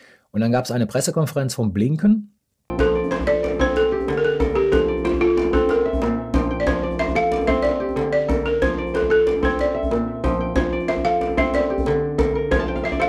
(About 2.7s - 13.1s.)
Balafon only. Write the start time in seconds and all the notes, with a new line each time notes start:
2.80 A4
3.11 C5
3.27 D5
3.61 C5
3.77 A4
4.17 A#4
4.25 A4
4.55 G4
4.72 A4
5.05 F4
5.21 F4
5.53 A4
5.71 A#4
6.60 D5
6.67 C5
6.99 E5
7.16 F5
7.47 E5
7.62 D5
8.13 D5
8.46 A#4
8.62 C5
8.96 A4
9.11 A4
9.45 C5
9.61 D5
10.56 C5
10.88 E5
11.05 F5
11.38 E5
11.55 D5
12.52 C5
12.85 E5
13.02 F5